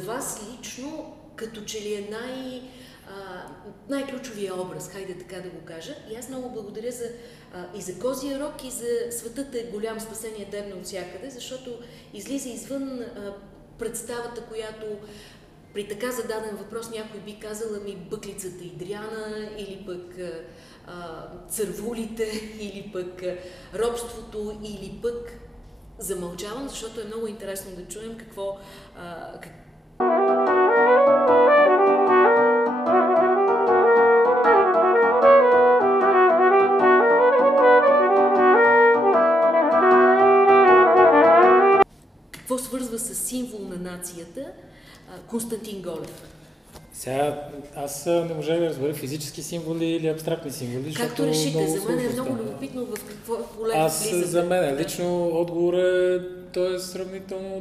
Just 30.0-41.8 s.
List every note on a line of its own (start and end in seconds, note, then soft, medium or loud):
30.00 30.12 B3 medium
30.00 30.12 E4 medium
30.00 30.10 F#4 medium
30.00 30.12 G4 medium
30.09 30.19 E4 loud
30.17 30.35 G4 medium
30.28 30.38 B3 medium
30.28 30.38 E4 medium
30.28 30.38 G4 medium
30.36 30.48 G4 medium
30.46 30.62 B3 medium
30.46 30.62 D4 medium
30.46 30.62 F#4 medium
30.46 30.70 F#4 medium
30.68 30.88 A#4 medium
30.76 30.92 B3 medium
30.76 30.92 D4 medium
30.76 30.92 F#4 medium
30.87 30.98 B4 loud
30.97 31.17 C#5 medium
31.06 31.17 B3 medium
31.06 31.17 D4 medium
31.06 31.17 E4 medium
31.18 31.28 C#5 medium
31.26 31.42 B3 medium
31.26 31.42 D4 medium
31.26 31.42 E4 medium
31.26 31.49 B4 loud
31.47 31.69 D5 loud
31.57 31.72 B3 medium
31.57 31.72 D4 medium
31.57 31.72 F#4 medium
31.67 31.77 F#4 medium
31.77 31.96 G4 medium
31.86 31.96 B3 medium
31.86 31.97 D4 medium
31.86 31.97 F#4 medium
31.97 32.09 G4 medium
32.06 32.21 B3 medium
32.06 32.22 D4 medium
32.06 32.27 F#4 loud
32.06 32.22 G4 medium
32.25 32.66 A#4 medium
32.36 32.51 B3 medium
32.36 32.52 D4 medium
32.36 32.51 G4 medium
32.66 32.76 B3 medium
32.66 32.76 D4 medium
32.66 32.76 G4 medium
32.85 33.01 B3 medium
32.85 32.94 E4 medium
32.85 33.01 E4 medium
32.85 33.01 G4 medium
32.92 33.02 F#4 medium
33.00 33.09 E4 medium
33.08 33.15 F#4 medium
33.14 33.31 B3 medium
33.14 33.23 E4 medium
33.14 33.31 E4 medium
33.14 33.31 G4 medium
33.21 33.25 F#4 medium
33.28 33.35 F#4 medium
33.35 33.54 G4 medium
33.47 33.56 B3 medium
33.47 33.56 E4 medium
33.47 33.56 A#4 medium
33.57 33.68 G4 medium
33.66 33.81 A#3 medium
33.66 33.81 C#4 medium
33.66 33.85 F#4 medium
33.66 33.81 F#4 medium
33.83 34.27 A#4 medium
33.96 34.10 A#3 medium
33.96 34.10 C#4 medium
33.96 34.10 F#4 medium
34.25 34.34 A#3 medium
34.25 34.34 C#4 medium
34.25 34.35 F#4 medium
34.25 34.35 B4 medium
34.35 34.45 B4 medium
34.44 34.59 A#3 medium
34.44 34.59 C#4 medium
34.44 34.59 E4 loud
34.44 34.55 A#4 loud
34.54 34.64 G4 medium
34.64 34.73 F#4 medium
34.73 34.88 A#3 medium
34.73 34.88 C#4 medium
34.73 34.84 E4 medium
34.73 34.88 E4 medium
34.82 34.93 F#4 medium
34.93 35.14 A#4 medium
35.02 35.12 A#3 medium
35.02 35.12 C#4 medium
35.02 35.13 F#4 medium
35.12 35.21 B4 medium
35.22 35.37 B3 medium
35.22 35.37 E4 medium
35.22 35.37 G4 medium
35.22 35.43 C#5 loud
35.41 35.82 B4 medium
35.51 35.67 B3 medium
35.51 35.67 E4 medium
35.51 35.67 F#4 medium
35.80 35.91 B3 medium
35.80 35.91 E4 medium
35.80 36.02 G4 medium
35.80 35.91 G4 medium
36.00 36.16 B3 medium
36.00 36.16 E4 medium
36.00 36.06 F#4 medium
36.00 36.16 G4 medium
36.05 36.14 G4 medium
36.12 36.30 F#4 medium
36.29 36.45 B3 medium
36.29 36.40 E4 medium
36.29 36.45 E4 medium
36.29 36.45 G4 medium
36.38 36.49 F#4 medium
36.50 36.68 G4 medium
36.60 36.70 B3 medium
36.60 36.70 E4 medium
36.60 36.70 G4 medium
36.68 36.78 G4 medium
36.79 36.94 B3 medium
36.79 36.94 D4 medium
36.79 36.94 F#4 medium
36.79 37.02 F#4 loud
37.00 37.21 A#4 medium
37.10 37.24 B3 medium
37.10 37.24 D4 medium
37.10 37.24 F#4 medium
37.19 37.29 B4 medium
37.31 37.37 C#5 medium
37.35 37.48 B3 medium
37.35 37.48 D4 medium
37.35 37.48 F#4 medium
37.35 37.43 B4 medium
37.42 37.50 C#5 medium
37.50 37.63 C#5 medium
37.57 37.72 B3 medium
37.57 37.72 D4 medium
37.57 37.72 F#4 medium
37.61 37.79 B4 loud
37.81 37.91 C#5 medium
37.81 37.84 D5 medium
37.87 38.02 B3 medium
37.87 38.02 D4 medium
37.87 38.02 F#4 medium
37.87 38.01 D5 medium
37.99 38.08 F#4 medium
38.08 38.26 G4 medium
38.16 38.26 B3 medium
38.16 38.26 D4 medium
38.16 38.26 F#4 medium
38.29 38.37 G4 medium
38.35 38.50 B3 medium
38.35 38.50 D4 medium
38.35 38.56 F#4 loud
38.35 38.50 G4 medium
38.55 38.94 A#4 loud
38.64 38.79 B3 medium
38.64 38.79 D4 medium
38.64 38.79 A#4 medium
38.94 39.04 B3 medium
38.94 39.04 D4 medium
38.94 39.04 G4 medium
39.02 39.15 G4 medium
39.13 39.28 B3 medium
39.13 39.51 E4 medium
39.13 39.28 E4 medium
39.13 39.28 G4 medium
39.42 39.57 B3 medium
39.42 39.57 E4 medium
39.42 39.57 G4 medium
39.52 39.63 E4 loud
39.62 39.70 D4 medium
39.68 39.81 B3 medium
39.68 39.80 E4 medium
39.68 39.81 E4 medium
39.68 39.81 G4 medium
39.81 40.08 F#4 medium
39.91 40.06 B3 medium
39.91 40.05 E4 medium
39.91 40.06 G4 medium
40.07 40.45 G4 loud
40.19 40.34 B3 medium
40.19 40.34 E4 medium
40.19 40.34 F#4 medium
40.46 40.58 B3 medium
40.46 40.58 E4 medium
40.46 40.65 G4 loud
40.46 40.58 G4 medium
40.64 40.96 E3 medium
40.64 40.82 A#3 medium
40.64 40.82 C#4 medium
40.64 40.84 F#4 loud
40.64 40.82 F#4 medium
40.85 40.95 E4 medium
40.94 41.22 E3 medium
40.94 41.11 A#3 medium
40.94 41.11 C#4 medium
40.94 41.06 F#4 loud
40.94 41.11 F#4 medium
41.04 41.10 E4 medium
41.11 41.23 D4 loud
41.22 41.50 E3 medium
41.22 41.35 A#3 medium
41.22 41.35 C#4 medium
41.22 41.32 E4 loud
41.22 41.35 E4 medium
41.31 41.61 F#4 medium
41.42 41.58 B3 medium
41.42 41.58 E4 medium
41.42 41.58 G4 medium
41.60 41.78 G4 loud
41.72 41.83 B3 medium
41.72 41.83 E4 medium
41.72 41.83 G4 medium
41.78 41.83 G4 loud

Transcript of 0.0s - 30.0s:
вас лично като че ли е най- най-ключовия образ, хайде така да го кажа. И аз много благодаря за, а, и за Козия рок, и за Светът е голям спасение дебна от всякъде, защото излиза извън а, представата, която при така зададен въпрос някой би казала ми бъклицата Идриана или пък а, цървулите или пък а, робството или пък замълчавам, защото е много интересно да чуем какво, а, как,